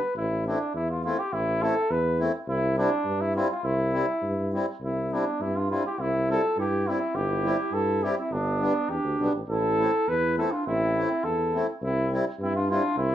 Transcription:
Already playing: B4
0.15 A1 E4
0.46 A3 C4 D4 E4
0.74 E2 E4
0.90 F4
1.05 A3 C4 E4 F4
1.19 G4
1.32 A1 E4
1.62 A3 C4 E4 A4
1.90 E2 B4
2.19 A3 C4 E4
2.47 C2 E4
2.77 G3 C4 D4 E4
3.05 G2
3.21 E4
3.35 G3 C4 E4 F4
3.52 F4
3.63 C2 E4
3.93 G3 C4 E4
4.22 G2
4.53 G3 C4 E4
4.81 C2 C4 E4
5.12 G3 B3 C4 D4 E4
5.40 G2 C4 E4
5.56 D4 F4
5.70 G3 C4 D4 E4 F4
5.86 E4 G4
5.98 C2 C4 E4
6.29 G3 C4 E4 F4 A4
6.57 G2 E4 G4
6.86 G3 C4 E4
7.14 G1 E4 G4
7.43 G3 C4 E4
7.71 G2 E4 A4
8.02 G3 C4 E4 G4
8.18 C4 E4
8.30 G1 D4
8.35 B3
8.60 G3 B3 D4
8.89 E2 D4 G4
9.04 D2
9.19 B1 G3 B3 D4
9.34 A1
9.48 A1 E4 A4
9.78 A3 C4 E4
10.08 E2 E4 B4
10.37 A3 C4 E4 F4 A4
10.52 D4 F4
10.66 A1 C4 E4
10.96 A3 C4 E4
11.24 E2 E4 A4
11.54 A3 C4 E4
11.81 C2 C4 E4
12.12 G3 C4 E4
12.39 G2 C4 E4
12.56 D4 F4
12.69 G3 C4 D4 E4 F4
12.97 C2 C4 E4

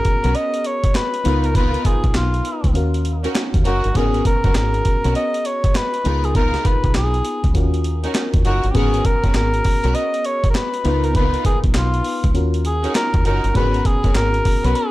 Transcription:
Already playing: B3 C#4 F#4 G#4 A#4
0.05 kick, closed hi-hat
0.24 B1 B3 C#4 F#4 A#4, closed hi-hat
0.35 D#5, closed hi-hat
0.54 closed hi-hat
0.64 C#5, closed hi-hat
0.84 kick, closed hi-hat
0.95 B4, snare, clap, closed hi-hat
1.14 closed hi-hat
1.24 C#2 B3 D#4 F4 A#4 B4, closed hi-hat
1.44 A#4, closed hi-hat
1.54 B3 D#4 F4 A#4 B4, kick, closed hi-hat
1.74 closed hi-hat
1.85 G#4, kick, closed hi-hat
2.04 B1, kick, closed hi-hat
2.15 B1 F4, snare, clap, closed hi-hat
2.34 closed hi-hat
2.45 closed hi-hat
2.64 C#2, kick, closed hi-hat
2.74 D#2 C#4 F#4 A#4 F5, closed hi-hat
2.94 closed hi-hat
3.05 closed hi-hat
3.24 C#4 D#4 F#4 A#4, closed hi-hat
3.35 snare, clap, closed hi-hat
3.54 D#2, kick, closed hi-hat
3.65 F#1 C#4 D#4 F#4 A#4, closed hi-hat
3.84 G1, closed hi-hat
3.94 G#1 B3 C#4 F#4 G#4 A#4, kick, closed hi-hat
4.14 closed hi-hat
4.25 A#4, kick, closed hi-hat
4.44 F#1 B3 C#4 F#4 A#4, kick, closed hi-hat
4.55 G#1 A#4, snare, clap, closed hi-hat
4.74 closed hi-hat
4.85 kick, closed hi-hat
5.04 B1 B3 C#4 F#4 A#4, closed hi-hat
5.15 D#5, closed hi-hat
5.34 closed hi-hat
5.45 C#5, closed hi-hat
5.64 kick, closed hi-hat
5.75 B4, snare, clap, closed hi-hat
5.94 closed hi-hat
6.04 C#2 B3 D#4 F4 G#4 A#4, closed hi-hat
6.24 G#4, closed hi-hat
6.35 B3 D#4 F4 A#4, kick, closed hi-hat
6.54 snare, closed hi-hat
6.65 B4, kick, closed hi-hat
6.84 B1, kick, closed hi-hat
6.95 B1 G#4, snare, clap, closed hi-hat
7.14 closed hi-hat
7.25 closed hi-hat
7.44 C#2, kick, closed hi-hat
7.54 D#2 C#4 F4 F#4 A#4, kick, closed hi-hat
7.74 closed hi-hat
7.84 closed hi-hat
8.04 C#4 D#4 F#4 A#4, closed hi-hat
8.15 snare, clap, closed hi-hat
8.33 D#2, kick, closed hi-hat
8.45 F#1 C#4 D#4 F#4 A#4, closed hi-hat
8.64 G1, closed hi-hat
8.70 B3 G4
8.75 G#1 B3 C#4 F#4 G#4 A#4, kick, closed hi-hat
8.94 closed hi-hat
9.05 A#4, kick, closed hi-hat
9.24 F#1 B3 C#4 F#4 A#4, kick, closed hi-hat
9.34 G#1 A#4, snare, clap, closed hi-hat
9.54 closed hi-hat
9.64 kick, open hi-hat
9.84 B1 B3 C#4 F#4 A#4, closed hi-hat
9.95 D#5, closed hi-hat
10.14 closed hi-hat
10.25 C#5, closed hi-hat
10.44 kick, closed hi-hat
10.50 A#4
10.55 B4, snare, clap, closed hi-hat
10.74 closed hi-hat
10.84 C#2 B3 D#4 F4 A#4 B4, closed hi-hat
11.04 A#4, closed hi-hat
11.15 B3 D#4 F4 A#4 B4, kick, closed hi-hat
11.34 closed hi-hat
11.45 G#4, kick, closed hi-hat
11.64 B1, kick, closed hi-hat
11.74 B1 F4, snare, clap, closed hi-hat
11.94 closed hi-hat
12.04 open hi-hat
12.24 C#2, kick, closed hi-hat
12.34 D#2 C#4 F4 F#4 A#4, closed hi-hat
12.54 closed hi-hat
12.65 G#4, closed hi-hat
12.84 C#4 D#4 F#4 A#4, closed hi-hat
12.95 A#4, snare, clap, closed hi-hat
13.14 D#2, kick, closed hi-hat
13.25 F#1 C#4 D#4 F#4 A#4, closed hi-hat
13.44 G1, closed hi-hat
13.54 G#1 B3 C#4 F#4 G#4 A#4 B4, kick, closed hi-hat
13.74 closed hi-hat
13.85 G#4, kick, closed hi-hat
14.04 F#1 B3 C#4 F#4 A#4, kick, closed hi-hat
14.15 G#1 A#4, snare, clap, closed hi-hat
14.34 closed hi-hat
14.45 kick, open hi-hat
14.64 B1 B3 C#4 F#4 A#4 B4, closed hi-hat
14.75 G#4, closed hi-hat

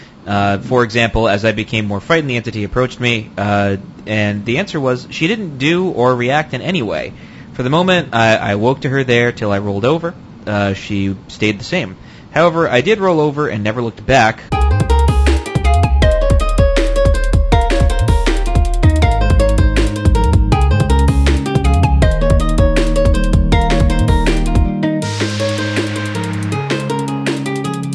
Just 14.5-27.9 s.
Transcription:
14.52 C#2 G#4 G5, kick, closed hi-hat
14.61 closed hi-hat
14.71 G#2 C5
14.80 C#2, kick, closed hi-hat
14.90 A#4, closed hi-hat
14.99 closed hi-hat
15.08 C#2 G#4, kick, open hi-hat
15.27 snare, closed hi-hat
15.37 closed hi-hat
15.46 G4, closed hi-hat
15.55 C#2, kick, closed hi-hat
15.64 G#4 F5, closed hi-hat
15.74 F2, closed hi-hat
15.83 C#2 G#5, kick, closed hi-hat
16.02 D#1 C5 D#5, kick, closed hi-hat
16.11 closed hi-hat
16.21 C#5
16.30 D#1, kick, closed hi-hat
16.40 D#5, closed hi-hat
16.49 closed hi-hat
16.58 D#1 C#5, kick, closed hi-hat
16.77 snare, closed hi-hat
16.87 closed hi-hat
16.96 C#5, closed hi-hat
17.05 D#1, kick, closed hi-hat
17.14 C5, closed hi-hat
17.24 closed hi-hat
17.33 D#1, kick, closed hi-hat
17.52 D#1 A#4 F5, kick, closed hi-hat
17.61 closed hi-hat
17.71 C#5, snare
17.80 D#1, kick, closed hi-hat
17.90 C5, closed hi-hat
17.99 A#2, closed hi-hat
18.08 D#1 A#4, kick, open hi-hat
18.27 G4, snare, closed hi-hat
18.37 closed hi-hat
18.46 F4, closed hi-hat
18.55 D#1, kick, closed hi-hat
18.65 closed hi-hat
18.74 closed hi-hat
18.83 D#2 D#4 D#5, kick, closed hi-hat
18.90 closed hi-hat
18.96 closed hi-hat
19.02 G#1 G#2 A#4 F5, kick, closed hi-hat
19.11 closed hi-hat
19.21 G#3 C5
19.30 G#1, kick, closed hi-hat
19.39 D#4 C#5, closed hi-hat
19.49 closed hi-hat
19.58 G#1 D#4 C5, kick, closed hi-hat
19.77 snare, closed hi-hat
19.87 closed hi-hat
19.96 C5, closed hi-hat
20.05 G#1, kick, closed hi-hat
20.15 F3 A#4, closed hi-hat
20.24 D#2, closed hi-hat
20.33 G#1 G#2, kick, closed hi-hat
20.52 C#2 C#3 G#4 G5, kick, closed hi-hat
20.61 closed hi-hat
20.71 G#2 G#3 C5
20.80 C#2, kick, closed hi-hat
20.90 C#4 A#4, closed hi-hat
20.99 closed hi-hat
21.08 C#2 C#4 G#4, kick, open hi-hat
21.27 snare, closed hi-hat
21.37 closed hi-hat
21.46 G4, closed hi-hat
21.55 C#2, kick, closed hi-hat
21.64 F3 G#4 F5, closed hi-hat
21.74 F2, closed hi-hat
21.83 C#2 C#3 G#5, kick, closed hi-hat
22.02 D#1 D#3 C5 D#5, kick, closed hi-hat
22.11 closed hi-hat
22.21 A#3 C#5
22.30 D#1, kick, closed hi-hat
22.40 D#4 D#5, closed hi-hat
22.49 closed hi-hat
22.58 D#1 D#4 C#5, kick, closed hi-hat
22.77 snare, closed hi-hat
22.87 closed hi-hat
22.96 C#5, closed hi-hat
23.05 D#1, kick, closed hi-hat
23.14 G3 C5, closed hi-hat
23.24 closed hi-hat
23.33 D#1 D#3, kick, closed hi-hat
23.52 D#1 D#3 A#4 F5, kick, closed hi-hat
23.61 closed hi-hat
23.71 A#3 C#5, snare
23.80 D#1, kick, closed hi-hat
23.90 D#4 C5, closed hi-hat
23.99 A#2, closed hi-hat
24.08 D#1 D#4 A#4, kick, open hi-hat
24.27 G4, snare, closed hi-hat
24.37 closed hi-hat
24.46 F4, closed hi-hat
24.55 D#1, kick, closed hi-hat
24.65 G3
24.83 D#3 D#4 D#5
25.02 G#2 A#4, closed hi-hat, downlifter
25.21 G#3 C5, snare
25.30 closed hi-hat
25.40 D#4 C#5, closed hi-hat
25.49 closed hi-hat
25.58 D#4 C5, closed hi-hat
25.77 snare, closed hi-hat
25.87 closed hi-hat
25.96 C5, closed hi-hat
26.06 closed hi-hat
26.15 F3 A#4, closed hi-hat
26.24 closed hi-hat
26.33 G#2, closed hi-hat
26.43 closed hi-hat
26.52 C#3 G#4, closed hi-hat
26.71 G#3 C5, snare
26.80 closed hi-hat
26.89 C#4 A#4, closed hi-hat
26.99 closed hi-hat
27.08 C#4 G#4, closed hi-hat
27.27 snare, closed hi-hat
27.37 closed hi-hat
27.46 G4, closed hi-hat
27.56 closed hi-hat
27.64 F3 G#4, closed hi-hat
27.74 closed hi-hat
27.83 C#3, closed hi-hat

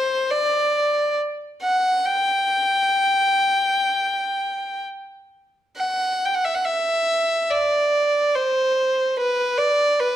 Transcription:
Already playing: C5
0.30 D5
1.61 F#5
2.05 G5
5.76 F#5
6.25 G5
6.34 F#5
6.44 E5
6.54 F#5
6.64 E5
7.50 D5
8.35 C5
9.17 B4
9.58 D5
9.99 B4

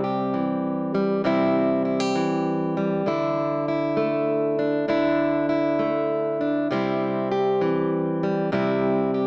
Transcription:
Already playing: C3 G3 C4
0.04 G4
0.34 E3
0.95 G3
1.24 C3 G3 C4 E4
1.85 E4
2.00 G4
2.15 E3
2.77 G3
3.06 D3 D4 E4
3.68 E4
3.97 A3
4.59 D4
4.88 D3 D4 E4
5.49 E4
5.79 A3
6.41 D4
6.71 C3 G3 C4 E4
7.32 G4
7.61 E3
8.23 G3
8.52 C3 G3 C4 E4
9.14 G4

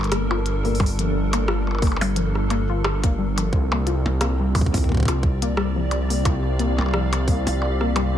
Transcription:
Already playing: G1 G3 D4 A4 A#4
0.01 percussion blips
0.03 closed hi-hat, percussion blips
0.05 percussion blips
0.07 percussion blips
0.10 A#3, cross-stick, closed hi-hat, percussion blips
0.31 F4, percussion blips
0.46 closed hi-hat
0.65 A#3, open hi-hat
0.75 open hi-hat
0.80 G3, kick, percussion blips
0.86 open hi-hat
0.99 F3, closed hi-hat
1.33 A#3, closed hi-hat, percussion blips
1.48 F4, cross-stick
1.67 percussion blips
1.71 percussion blips
1.75 percussion blips
1.78 A#3, kick, open hi-hat, percussion blips
1.82 percussion blips
1.87 percussion blips
1.92 percussion blips
1.97 percussion blips
2.01 G3, open hi-hat, percussion blips
2.16 F3, closed hi-hat
2.35 cross-stick
2.50 A#3, closed hi-hat, percussion blips
2.69 F4
2.84 cross-stick, percussion blips
3.04 A#3, kick, closed hi-hat
3.19 G3
3.38 F3, closed hi-hat, percussion blips
3.53 C2 C4, kick
3.72 A#3, percussion blips
3.87 F4, closed hi-hat
4.06 percussion blips
4.21 A#3, cross-stick, closed hi-hat, percussion blips
4.40 G3
4.47 G4
4.55 F3, kick, open hi-hat, percussion blips
4.61 kick
4.66 kick
4.74 kick, open hi-hat, percussion blips
4.78 kick
4.84 D5, kick
4.89 A#3, kick
4.92 kick
4.94 kick
4.97 kick
5.00 kick
5.03 kick
5.05 F4, kick, cross-stick, closed hi-hat, percussion blips
5.23 kick
5.42 A#3, closed hi-hat
5.57 G3, cross-stick
5.76 F3
5.87 F5
5.91 closed hi-hat, percussion blips
6.10 A#3, open hi-hat
6.25 F4, kick, closed hi-hat, percussion blips
6.59 A#3, closed hi-hat
6.79 G3, percussion blips
6.81 percussion blips
6.86 percussion blips
6.89 percussion blips
6.91 F3, cross-stick, percussion blips
7.13 closed hi-hat, percussion blips
7.28 A#3, kick, open hi-hat
7.47 F4, open hi-hat, percussion blips
7.62 percussion blips
7.81 A#3, cross-stick
7.96 G3, closed hi-hat, percussion blips

